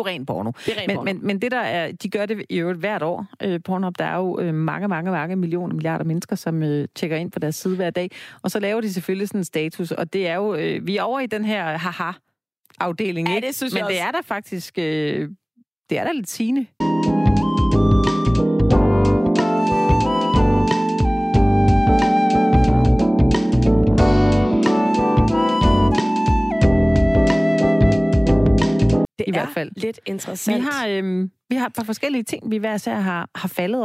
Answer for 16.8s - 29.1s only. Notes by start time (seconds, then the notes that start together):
Already playing: E3 G#3 C4 D4 E4 G4 A#5
17.03 E3 G#3 C4, closed hi-hat
17.07 G3 D4 G#5, muted fretless electric bass stroke
17.26 G#1, kick
17.37 closed hi-hat
17.42 C6
17.57 kick, closed hi-hat
17.72 G#1 E3 G#3 C4 D4 G4 D6, closed hi-hat
17.91 kick
18.04 muted fretless electric bass stroke, cross-stick, closed hi-hat
18.25 A#1, closed hi-hat
18.35 E3 G#3 C4 D4, closed hi-hat
18.40 A#4
18.59 G#1
18.70 G1 D3 F3 A3 B3 D4 F4 G4, kick, closed hi-hat
19.05 closed hi-hat
19.23 F3 A3 B3 D4 F4, muted fretless electric bass stroke
19.36 A3 F4 A4, cross-stick, closed hi-hat
19.40 A5
19.67 D3 B3 G4, closed hi-hat
19.71 muted fretless electric bass stroke
19.89 A1, kick
20.00 E3 C4 E4, closed hi-hat
20.06 B5
20.21 closed hi-hat
20.34 G1 B2 F3 G3 A3 B3 D4 A4, kick, closed hi-hat
20.39 A5
20.67 cross-stick, closed hi-hat
20.89 closed hi-hat
20.98 kick, closed hi-hat
21.04 G5
21.34 G1 G3 A3 B3 D4 G4, kick, closed hi-hat
21.68 kick, closed hi-hat
21.87 F#3 A3 B3 D4 A4, muted fretless electric bass stroke, kick
21.99 cross-stick, closed hi-hat
22.30 F#3 A3 B3, closed hi-hat
22.35 D4 A4, muted fretless electric bass stroke
22.53 B1, kick
22.64 B1, closed hi-hat
22.85 kick, closed hi-hat
22.99 F#3 A3 B3 D4 E4, muted fretless electric bass stroke, closed hi-hat
23.19 C2, kick
23.31 cross-stick, closed hi-hat
23.52 B1, closed hi-hat
23.62 A1 F#3 A3 B3, closed hi-hat
23.67 D4 A4
23.87 G#1
23.98 G1 D3 G3 A3 B3 D4 F#4, kick, closed hi-hat, crash
24.32 closed hi-hat
24.51 G3 A3 B3 D4 E4, muted fretless electric bass stroke
24.63 F#3 D4 A4, cross-stick, closed hi-hat
24.67 A5
24.94 D3 B3 G4, muted fretless electric bass stroke, closed hi-hat
25.17 A1, kick
25.28 E3 C4 E4, closed hi-hat
25.32 B5
25.49 closed hi-hat
25.61 F#1 B2 G3 A3 B3 D4 F#4, kick, closed hi-hat
25.92 G#5, closed hi-hat
25.98 A5, cross-stick
26.16 closed hi-hat
26.26 kick, closed hi-hat
26.51 E5
26.62 E1 E3 G#3 C4 D4 G4, kick, closed hi-hat
26.96 kick, closed hi-hat
27.14 E3 G#3 C4 D4 G4, muted fretless electric bass stroke, kick
27.27 cross-stick, closed hi-hat
27.58 E3 G#3 C4 D4, closed hi-hat
27.62 G4, muted fretless electric bass stroke
27.81 G#1, kick
27.92 closed hi-hat
28.13 kick, closed hi-hat
28.26 G#1 E3 G3 C4 D4 G4, closed hi-hat
28.33 G#3
28.46 kick
28.58 muted fretless electric bass stroke, cross-stick, closed hi-hat
28.79 A#1, closed hi-hat
28.89 E3 G#3 C4, closed hi-hat
28.94 D4 G#4